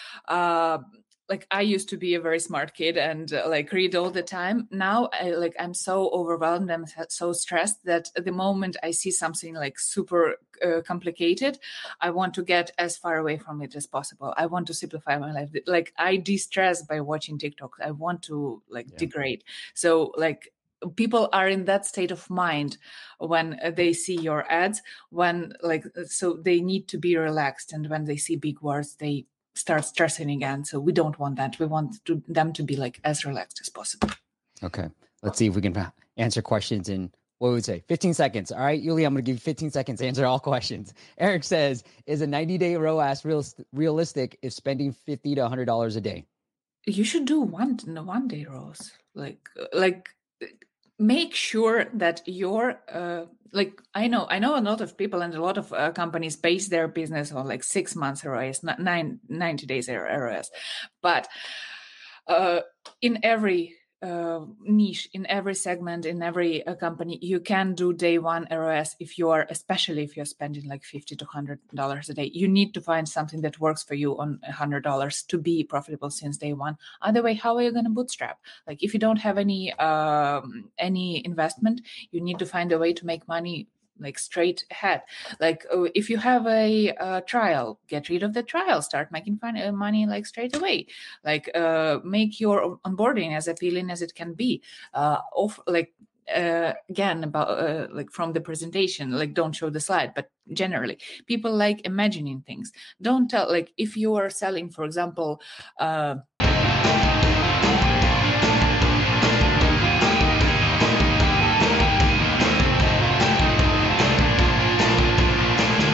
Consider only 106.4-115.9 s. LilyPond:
<<
  \new Staff \with { instrumentName = "Overdriven electric guitar" } { \time 4/4 \key f \mixolydian \tempo 4 = 151 <ees' ees''>8 <f' f''>8 <g' g''>8 <ees' ees''>4 <f' f''>8 <g' g''>4 | <f' f''>8 <d' d''>2 r8 <d' d''>4 | <ees' ees''>8 <f' f''>8 <g' g''>8 <ees' ees''>8 r4 <ees' ees''>4 | <g' g''>8 <a' a''>8 <bes' bes''>8 <g' g''>8 r4 <c' c''>4 |
<ees' ees''>8 <f' f''>8 <g' g''>8 <ees' ees''>4~ <ees' ees''>16 <f' f''>16 <d' d''>4 | <f' f''>2. r4 | }
  \new Staff \with { instrumentName = "Distorted electric guitar" } { \clef bass \time 4/4 \key f \mixolydian <f, c f a c'>8 <f, c f a c'>8 <f, c f a c'>8 <f, c f a c'>8 <f, c f a c'>8 <f, c f a c'>8 <f, c f a c'>8 <bes, f bes d'>8 | <bes, f bes d'>8 <bes, f bes d'>8 <bes, f bes d'>8 <bes, f bes d'>8 <bes, f bes d'>8 <bes, f bes d'>8 <bes, f bes d'>8 <bes, f bes d'>8 | <ees g bes ees'>8 <ees g bes ees'>8 <ees g bes ees'>8 <ees g bes ees'>8 <ees g bes ees'>8 <ees g bes ees'>8 <ees g bes ees'>8 <ees g bes ees'>8 | <ees g bes ees'>8 <ees g bes ees'>8 <ees g bes ees'>8 <ees g bes ees'>8 <ees g bes ees'>8 <ees g bes ees'>8 <ees g bes ees'>8 <f, c f a c'>8 |
<f, c f a c'>8 <f, c f a c'>8 <f, c f a c'>8 <f, c f a c'>8 <f, c f a c'>8 <f, c f a c'>8 <f, c f a c'>8 <bes, f bes d'>8 | <bes, f bes d'>8 <bes, f bes d'>8 <bes, f bes d'>8 <bes, f bes d'>8 <bes, f bes d'>8 <bes, f bes d'>8 <bes, f bes d'>8 <bes, f bes d'>8 | }
  \new Staff \with { instrumentName = "Picked electric bass" } { \clef bass \time 4/4 \key f \mixolydian f,,8 f,,8 f,,8 f,,8 f,,8 f,,8 c,8 bes,,8 | bes,,4 bes,,4 bes,,8 bes,,8 bes,,8 d,8 | ees,8 ees,8 ees,8 ees,8 ees,8 ees,8 bes,8 ees,8 | ees,4 ees,4 ees,8 ees,8 ees,8 f,,8 |
f,,8 f,,8 f,,8 f,,8 f,,8 f,,8 c,8 bes,,8 | bes,,4 bes,,4 bes,,8 bes,,8 bes,,8 d,8 | }
  \new DrumStaff \with { instrumentName = "Drums" } \drummode { \time 4/4 <cymc bd>4 <cymc sn>8 bd8 <cymc bd>4 <cymc sn>8 bd8 | <cymc bd>4 <cymc sn>8 bd8 <cymc bd>4 <cymc sn>8 bd8 | <cymc bd>4 <cymc sn>8 bd8 <cymc bd>4 <cymc sn>8 bd8 | <cymc bd>4 <cymc sn>8 bd8 <cymc bd>4 <cymc sn>8 bd8 |
<cymc bd>4 <cymc sn>8 bd8 <cymc bd>4 <cymc sn>8 bd8 | <cymc bd>4 <cymc sn>8 bd8 <cymc bd>4 <cymc sn>8 sn8 | }
>>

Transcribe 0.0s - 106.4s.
uh, like I used to be a very smart kid and uh, like read all the time. Now I like I'm so overwhelmed, I'm so stressed that the moment I see something like super uh, complicated, I want to get as far away from it as possible. I want to simplify my life. Like I de-stress by watching TikTok. I want to like yeah. degrade. So like people are in that state of mind when they see your ads when like so they need to be relaxed and when they see big words they start stressing again. So we don't want that. We want to, them to be like as relaxed as possible. Okay. Let's see if we can answer questions in what would we say 15 seconds. All right, Yuliya, I'm going to give you 15 seconds to answer all questions. Eric says, is a 90 day ROAS real, realistic if spending 50 to $100 a day? You should do one, one day ROAS. Like, like make sure that your uh, like i know i know a lot of people and a lot of uh, companies base their business on like six months ROAS, nine, 90 days ROAS. but uh, in every uh, niche in every segment in every uh, company you can do day one ROAS if you are especially if you're spending like 50 to 100 dollars a day. You need to find something that works for you on 100 dollars to be profitable since day one. Other way how are you going to bootstrap? Like if you don't have any um, any investment you need to find a way to make money like straight ahead. Like oh, if you have a, trial get rid of the trial. Start making fun, uh, money like straight away. Like uh, make your onboarding as appealing as it can be. Uh, off like uh, again about uh, like from the presentation like don't show the slide but generally people like imagining things. Don't tell like if you are selling for example uh,